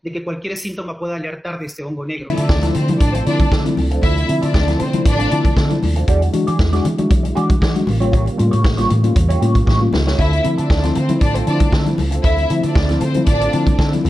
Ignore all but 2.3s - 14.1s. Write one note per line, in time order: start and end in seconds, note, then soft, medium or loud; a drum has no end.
2.30 6.04 C3 medium
2.30 6.04 F3 medium
2.30 6.04 A3 medium
2.30 6.05 D4 medium
2.36 2.47 D3 medium
2.36 2.42 C4 soft
2.36 2.48 C4 medium
2.36 2.72 D4 medium
2.36 2.42 E4 soft
2.36 2.49 F4 medium
2.36 2.49 A4 medium
2.36 2.72 D5 medium
2.36 closed hi-hat medium
2.49 2.68 D2 loud
2.49 kick loud
2.49 snare loud
2.62 2.75 F3 medium
2.62 2.75 C4 medium
2.62 2.73 C4 medium
2.62 2.75 E4 medium
2.62 2.74 F4 medium
2.62 2.74 A4 medium
2.62 snare soft
2.62 closed hi-hat medium
2.62 muted conga soft
2.74 2.94 D3 loud
2.74 2.89 D3 medium
2.74 2.95 C4 loud
2.74 2.95 C5 loud
2.74 muted clean electric guitar stroke medium
2.74 closed hi-hat medium
2.74 low conga medium
2.88 3.01 F3 medium
2.88 3.01 C4 medium
2.88 3.01 E4 medium
2.88 muted clean electric guitar stroke medium
2.88 closed hi-hat medium
2.88 high conga medium
2.99 3.20 A1 medium
2.99 3.15 D3 medium
2.99 3.11 D4 medium
2.99 3.11 D5 loud
2.99 muted clean electric guitar stroke soft
2.99 kick loud
2.99 closed hi-hat loud
3.13 3.23 C4 medium
3.13 3.25 C4 medium
3.13 3.26 F4 medium
3.13 3.26 A4 medium
3.13 3.23 C5 loud
3.13 closed hi-hat medium
3.13 muted conga soft
3.26 3.46 D3 loud
3.26 3.40 F3 medium
3.26 3.40 C4 medium
3.26 3.39 C4 medium
3.26 3.47 D4 loud
3.26 3.39 E4 loud
3.26 3.39 F4 medium
3.26 3.39 A4 medium
3.26 3.47 D5 loud
3.26 closed hi-hat medium
3.39 muted clean electric guitar stroke medium
3.39 kick loud
3.39 closed hi-hat medium
3.39 high conga medium
3.51 3.71 D3 loud
3.51 3.66 D3 medium
3.51 3.69 C4 medium
3.51 3.65 F4 loud
3.51 3.65 A4 medium
3.51 kick loud
3.51 snare loud
3.65 3.77 F3 medium
3.65 3.77 C4 medium
3.65 3.77 E4 medium
3.65 muted clean electric guitar stroke medium
3.65 closed hi-hat medium
3.65 high conga medium
3.77 3.97 C#2 medium
3.77 3.83 C4 soft
3.77 3.83 E4 soft
3.77 muted clean electric guitar stroke soft
3.77 open hi-hat medium
3.77 high conga medium
3.77 low conga medium
3.91 4.01 C4 medium
3.91 4.02 F4 medium
3.91 4.02 A4 medium
3.91 closed hi-hat medium
4.02 4.22 D2 medium
4.02 4.17 D3 medium
4.02 4.20 C4 medium
4.02 4.24 E4 loud
4.02 4.16 F4 medium
4.02 4.15 A4 loud
4.02 4.23 E5 loud
4.02 kick loud
4.02 closed hi-hat medium
4.02 muted conga soft
4.16 muted clean electric guitar stroke soft
4.16 closed hi-hat soft
4.16 muted conga soft
4.29 4.39 D3 medium
4.29 4.42 F3 medium
4.29 4.42 C4 medium
4.29 4.42 E4 loud
4.29 muted clean electric guitar stroke soft
4.29 closed hi-hat medium
4.42 4.52 D3 loud
4.42 4.53 C4 medium
4.42 4.47 C4 soft
4.42 4.78 D4 medium
4.42 4.47 E4 soft
4.42 4.53 F4 medium
4.42 4.53 A4 medium
4.42 4.78 D5 loud
4.42 closed hi-hat medium
4.54 4.73 D2 loud
4.54 muted clean electric guitar stroke soft
4.54 kick loud
4.54 snare loud
4.54 muted conga soft
4.67 4.80 F3 medium
4.67 4.80 C4 medium
4.67 4.78 C4 medium
4.67 4.80 E4 medium
4.67 4.78 F4 medium
4.67 4.79 A4 medium
4.67 snare soft
4.67 closed hi-hat medium
4.67 muted conga soft
4.79 4.94 D3 medium
4.79 5.00 D3 loud
4.79 5.01 C4 loud
4.79 5.01 C5 loud
4.79 muted clean electric guitar stroke soft
4.79 closed hi-hat medium
4.79 low conga medium
4.93 5.06 F3 medium
4.93 5.06 C4 medium
4.93 5.06 E4 medium
4.93 muted clean electric guitar stroke medium
4.93 closed hi-hat medium
4.93 high conga medium
5.05 5.25 A1 loud
5.05 5.19 D3 medium
5.05 5.54 D4 loud
5.05 5.54 D5 loud
5.05 muted clean electric guitar stroke soft
5.05 kick loud
5.05 closed hi-hat loud
5.05 muted conga soft
5.18 5.29 C4 medium
5.18 5.30 F4 medium
5.18 5.30 A4 medium
5.18 closed hi-hat medium
5.18 muted conga soft
5.30 5.51 D3 loud
5.30 5.45 F3 medium
5.30 5.45 C4 medium
5.30 5.43 C4 medium
5.30 5.43 E4 loud
5.30 5.44 F4 medium
5.30 5.43 A4 medium
5.30 closed hi-hat medium
5.44 5.49 C4 soft
5.44 5.49 E4 soft
5.44 muted clean electric guitar stroke soft
5.44 kick loud
5.44 closed hi-hat medium
5.44 high conga medium
5.56 5.70 D3 medium
5.56 5.76 D3 loud
5.56 5.74 C4 medium
5.56 5.69 F4 medium
5.56 5.69 A4 medium
5.56 kick loud
5.56 snare loud
5.70 5.82 F3 medium
5.70 5.81 C4 medium
5.70 5.81 E4 medium
5.70 muted clean electric guitar stroke medium
5.70 closed hi-hat soft
5.70 high conga medium
5.82 6.02 D#2 medium
5.82 5.88 C4 soft
5.82 5.88 E4 soft
5.82 muted clean electric guitar stroke soft
5.82 open hi-hat medium
5.82 high conga medium
5.82 low conga medium
5.96 6.09 C4 medium
5.96 6.08 F4 medium
5.96 6.08 A4 medium
5.96 closed hi-hat medium
6.07 6.27 E2 loud
6.07 7.86 D3 medium
6.07 6.22 E3 medium
6.07 7.85 F#3 medium
6.07 7.85 G#3 medium
6.07 7.85 E4 medium
6.07 6.25 F#4 medium
6.07 6.21 G#4 loud
6.07 6.21 D5 loud
6.07 kick loud
6.07 closed hi-hat medium
6.22 muted clean electric guitar stroke soft
6.22 closed hi-hat soft
6.33 6.44 E3 medium
6.33 6.47 G#3 loud
6.33 6.46 D4 medium
6.33 6.46 F#4 loud
6.33 muted clean electric guitar stroke soft
6.33 closed hi-hat medium
6.47 6.57 E3 loud
6.47 6.52 D4 soft
6.47 6.52 F#4 medium
6.47 6.58 F#4 medium
6.47 6.59 G#4 medium
6.47 6.59 D5 medium
6.47 closed hi-hat medium
6.59 6.79 E2 loud
6.59 muted clean electric guitar stroke soft
6.59 kick loud
6.59 snare loud
6.59 muted conga soft
6.73 6.85 G#3 medium
6.73 6.85 D4 medium
6.73 6.85 F#4 medium
6.73 6.84 F#4 medium
6.73 6.84 G#4 medium
6.73 6.84 D5 medium
6.73 snare soft
6.73 closed hi-hat medium
6.73 muted conga soft
6.85 6.99 E3 medium
6.85 7.05 E3 loud
6.85 muted clean electric guitar stroke medium
6.85 closed hi-hat medium
6.85 low conga medium
6.98 7.11 G#3 medium
6.98 7.11 D4 medium
6.98 7.11 F#4 medium
6.98 muted clean electric guitar stroke soft
6.98 closed hi-hat medium
6.98 high conga loud
7.10 7.30 B1 loud
7.10 7.24 E3 medium
7.10 muted clean electric guitar stroke medium
7.10 kick loud
7.10 closed hi-hat loud
7.10 muted conga soft
7.23 muted clean electric guitar stroke soft
7.23 closed hi-hat medium
7.23 muted conga soft
7.35 7.56 E3 loud
7.35 7.50 G#3 medium
7.35 7.49 D4 medium
7.35 7.53 F#4 loud
7.35 7.49 F#4 medium
7.35 7.49 G#4 medium
7.35 7.48 D5 loud
7.35 closed hi-hat medium
7.49 7.55 D4 soft
7.49 7.55 F#4 soft
7.49 muted clean electric guitar stroke soft
7.49 kick loud
7.49 closed hi-hat medium
7.49 high conga medium
7.61 7.81 E3 loud
7.61 7.79 F#4 medium
7.61 7.75 G#4 medium
7.61 7.74 D5 medium
7.61 kick loud
7.61 snare loud
7.61 muted conga soft
7.75 7.88 G#3 medium
7.75 7.88 D4 medium
7.75 7.88 F#4 medium
7.75 muted clean electric guitar stroke medium
7.75 closed hi-hat soft
7.75 high conga medium
7.86 8.27 A1 medium
7.86 8.01 A2 medium
7.86 10.16 C#3 medium
7.86 8.01 E3 medium
7.86 10.16 G3 medium
7.86 10.16 A#3 medium
7.86 14.09 F4 medium
7.86 muted clean electric guitar stroke soft
7.86 open hi-hat medium
7.86 high conga medium
7.86 low conga medium
8.00 8.13 G3 medium
8.00 8.13 A#3 medium
8.00 8.13 C#4 medium
8.00 8.13 F4 medium
8.00 8.11 F4 soft
8.00 8.11 G4 medium
8.00 8.12 C#5 medium
8.00 closed hi-hat medium
8.12 8.27 A2 medium
8.12 8.27 E3 medium
8.12 8.30 F4 medium
8.12 8.26 G4 medium
8.12 8.25 C#5 medium
8.12 kick loud
8.12 closed hi-hat medium
8.12 muted conga soft
8.26 muted clean electric guitar stroke soft
8.26 closed hi-hat soft
8.26 muted conga soft
8.38 8.50 A2 loud
8.38 8.52 G3 loud
8.38 8.52 A#3 medium
8.38 8.51 C#4 medium
8.38 8.51 F4 loud
8.38 muted clean electric guitar stroke soft
8.38 closed hi-hat medium
8.51 8.62 A2 medium
8.51 8.57 C#4 soft
8.51 8.57 F4 soft
8.51 8.62 F4 medium
8.51 8.63 G4 medium
8.51 8.63 C#5 medium
8.51 closed hi-hat medium
8.64 8.84 A1 loud
8.64 muted clean electric guitar stroke soft
8.64 kick loud
8.64 snare loud
8.64 muted conga soft
8.77 8.91 G3 medium
8.77 8.91 A#3 medium
8.77 8.91 C#4 medium
8.77 8.88 F4 medium
8.77 8.91 F4 medium
8.77 8.88 G4 medium
8.77 8.89 C#5 medium
8.77 snare soft
8.77 closed hi-hat medium
8.89 9.04 A2 medium
8.89 9.10 A2 loud
8.89 9.04 E3 medium
8.89 muted clean electric guitar stroke medium
8.89 closed hi-hat medium
8.89 low conga medium
9.03 9.16 G3 medium
9.03 9.16 A#3 medium
9.03 9.16 C#4 medium
9.03 9.16 F4 medium
9.03 muted clean electric guitar stroke soft
9.03 closed hi-hat medium
9.03 high conga medium
9.15 9.35 E2 loud
9.15 9.30 A2 medium
9.15 9.30 E3 medium
9.15 muted clean electric guitar stroke soft
9.15 kick loud
9.15 closed hi-hat loud
9.29 9.39 F4 medium
9.29 9.40 G4 medium
9.29 9.40 C#5 medium
9.29 closed hi-hat medium
9.29 muted conga soft
9.40 9.61 A2 loud
9.40 9.55 G3 medium
9.40 9.55 A#3 medium
9.40 9.55 C#4 medium
9.40 9.55 F4 medium
9.40 9.54 G4 medium
9.40 9.53 C#5 medium
9.40 closed hi-hat medium
9.54 9.60 C#4 soft
9.54 9.60 F4 soft
9.54 muted clean electric guitar stroke soft
9.54 kick loud
9.54 closed hi-hat medium
9.54 high conga medium
9.66 9.87 A2 loud
9.66 9.82 A2 medium
9.66 9.81 E3 medium
9.66 9.84 F4 medium
9.66 9.80 G4 medium
9.66 9.80 C#5 loud
9.66 kick loud
9.66 snare medium
9.81 9.93 G3 medium
9.81 9.94 A#3 medium
9.81 9.93 C#4 medium
9.81 9.93 F4 medium
9.81 muted clean electric guitar stroke soft
9.81 muted conga soft
9.81 high conga medium
9.93 10.12 C#2 medium
9.93 9.99 C#4 soft
9.93 9.99 F4 soft
9.93 muted clean electric guitar stroke soft
9.93 snare loud
9.93 high conga medium
9.93 low conga medium
10.07 10.18 F4 medium
10.07 10.19 G4 medium
10.07 10.19 C#5 medium
10.07 snare loud
10.18 10.38 D2 medium
10.18 14.09 D3 medium
10.18 10.33 D3 medium
10.18 14.09 A3 medium
10.18 14.09 C4 medium
10.18 10.36 C4 medium
10.18 10.39 E4 loud
10.18 10.32 F4 medium
10.18 10.31 A4 medium
10.18 10.39 E5 loud
10.18 kick loud
10.18 closed hi-hat medium
10.32 muted clean electric guitar stroke soft
10.32 closed hi-hat soft
10.44 10.55 D3 loud
10.44 10.58 F3 loud
10.44 10.58 C4 medium
10.44 10.58 E4 loud
10.44 muted clean electric guitar stroke soft
10.44 closed hi-hat medium
10.58 10.68 D3 medium
10.58 10.69 C4 medium
10.58 10.63 C4 soft
10.58 10.93 D4 medium
10.58 10.63 E4 medium
10.58 10.69 F4 medium
10.58 10.69 A4 medium
10.58 10.94 D5 medium
10.58 closed hi-hat medium
10.70 10.89 D2 loud
10.70 muted clean electric guitar stroke soft
10.70 kick loud
10.70 snare loud
10.83 10.96 F3 medium
10.83 10.95 C4 medium
10.83 10.96 C4 medium
10.83 10.96 E4 medium
10.83 10.95 F4 medium
10.83 10.95 A4 medium
10.83 snare soft
10.83 closed hi-hat medium
10.83 muted conga soft
10.95 11.10 D3 medium
10.95 11.15 D3 loud
10.95 11.16 C4 loud
10.95 11.16 C5 loud
10.95 muted clean electric guitar stroke medium
10.95 closed hi-hat medium
10.95 low conga medium
11.09 11.21 F3 medium
11.09 11.22 C4 medium
11.09 11.22 E4 loud
11.09 muted clean electric guitar stroke medium
11.09 closed hi-hat medium
11.09 high conga medium
11.21 11.41 A1 medium
11.21 11.35 D3 medium
11.21 11.32 D4 loud
11.21 11.32 D5 loud
11.21 muted clean electric guitar stroke soft
11.21 kick loud
11.21 closed hi-hat loud
11.34 11.45 C4 medium
11.34 11.45 F4 medium
11.34 11.46 A4 medium
11.34 11.45 C5 loud
11.34 closed hi-hat medium
11.34 muted conga soft
11.46 11.67 D3 loud
11.46 11.61 F3 medium
11.46 11.61 C4 medium
11.46 11.60 C4 medium
11.46 11.67 D4 loud
11.46 11.60 E4 loud
11.46 11.60 F4 medium
11.46 11.59 A4 medium
11.46 11.67 D5 loud
11.46 closed hi-hat medium
11.60 11.66 C4 soft
11.60 11.66 E4 soft
11.60 muted clean electric guitar stroke soft
11.60 kick loud
11.60 closed hi-hat medium
11.60 high conga medium
11.72 11.92 D3 medium
11.72 11.87 D3 medium
11.72 11.90 C4 medium
11.72 11.85 F4 loud
11.72 11.85 A4 loud
11.72 kick loud
11.72 snare loud
11.72 muted conga soft
11.86 11.99 F3 medium
11.86 11.98 C4 medium
11.86 11.98 E4 medium
11.86 muted clean electric guitar stroke soft
11.86 closed hi-hat medium
11.86 high conga medium
11.98 12.18 C#2 medium
11.98 12.04 C4 soft
11.98 12.04 E4 soft
11.98 muted clean electric guitar stroke soft
11.98 open hi-hat medium
11.98 high conga medium
11.98 low conga medium
12.11 12.22 C4 medium
12.11 12.23 F4 medium
12.11 12.23 A4 medium
12.11 closed hi-hat medium
12.23 12.44 D2 medium
12.23 12.38 D3 medium
12.23 12.41 C4 medium
12.23 12.44 E4 loud
12.23 12.37 F4 medium
12.23 12.36 A4 medium
12.23 12.44 E5 loud
12.23 kick loud
12.23 closed hi-hat medium
12.37 muted clean electric guitar stroke soft
12.37 closed hi-hat soft
12.37 muted conga soft
12.49 12.60 D3 loud
12.49 12.64 F3 loud
12.49 12.63 C4 medium
12.49 12.63 E4 loud
12.49 muted clean electric guitar stroke soft
12.49 closed hi-hat medium
12.63 12.73 D3 medium
12.63 12.69 C4 soft
12.63 12.74 C4 medium
12.63 12.99 D4 medium
12.63 12.69 E4 medium
12.63 12.75 F4 medium
12.63 12.75 A4 medium
12.63 12.99 D5 loud
12.63 closed hi-hat medium
12.75 12.95 D2 loud
12.75 muted clean electric guitar stroke soft
12.75 kick loud
12.75 snare loud
12.89 13.02 F3 medium
12.89 13.00 C4 medium
12.89 13.02 C4 medium
12.89 13.02 E4 medium
12.89 13.00 F4 medium
12.89 13.01 A4 medium
12.89 snare soft
12.89 closed hi-hat soft
13.01 13.21 D3 loud
13.01 13.15 D3 medium
13.01 13.22 C4 medium
13.01 13.22 C5 loud
13.01 muted clean electric guitar stroke medium
13.01 closed hi-hat medium
13.01 low conga medium
13.14 13.27 F3 medium
13.14 13.28 C4 medium
13.14 13.28 E4 loud
13.14 muted clean electric guitar stroke medium
13.14 closed hi-hat soft
13.14 high conga medium
13.26 13.46 A1 loud
13.26 13.41 D3 medium
13.26 13.75 D4 loud
13.26 13.75 D5 loud
13.26 muted clean electric guitar stroke soft
13.26 kick loud
13.26 closed hi-hat loud
13.40 13.51 C4 medium
13.40 13.51 F4 medium
13.40 13.52 A4 medium
13.40 closed hi-hat medium
13.52 13.73 D3 loud
13.52 13.67 F3 medium
13.52 13.66 C4 medium
13.52 13.66 E4 medium
13.52 13.66 F4 medium
13.52 13.66 A4 medium
13.52 closed hi-hat medium
13.66 13.72 C4 soft
13.66 13.72 E4 soft
13.66 muted clean electric guitar stroke soft
13.66 kick loud
13.66 closed hi-hat medium
13.66 high conga medium
13.78 13.98 D3 loud
13.78 13.93 D3 medium
13.78 13.96 C4 loud
13.78 13.92 F4 medium
13.78 13.91 A4 loud
13.78 kick loud
13.78 snare loud
13.78 muted conga soft
13.92 14.04 F3 medium
13.92 14.04 C4 medium
13.92 14.04 E4 medium
13.92 muted clean electric guitar stroke soft
13.92 closed hi-hat soft
13.92 high conga medium
14.05 14.09 D#2 medium
14.05 14.09 C4 soft
14.05 14.09 E4 soft
14.05 muted clean electric guitar stroke soft
14.05 open hi-hat medium
14.05 high conga medium
14.05 low conga medium